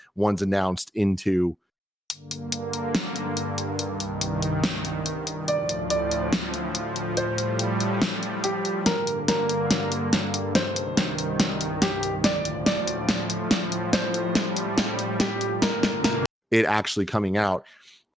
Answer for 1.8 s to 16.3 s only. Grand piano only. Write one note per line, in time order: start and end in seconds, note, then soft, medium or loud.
5.48 5.78 D5 medium
5.90 6.46 D5 medium
7.17 7.72 C5 medium
8.44 8.74 G4 medium
8.86 9.16 A#4 medium
9.28 9.84 A#4 medium
10.55 11.10 C5 medium
11.82 12.12 G4 medium
12.24 12.54 D5 medium
12.66 13.22 D5 medium
13.93 14.48 C5 medium
15.20 15.50 G4 medium
15.62 15.92 A#4 medium
16.04 16.26 A#4 medium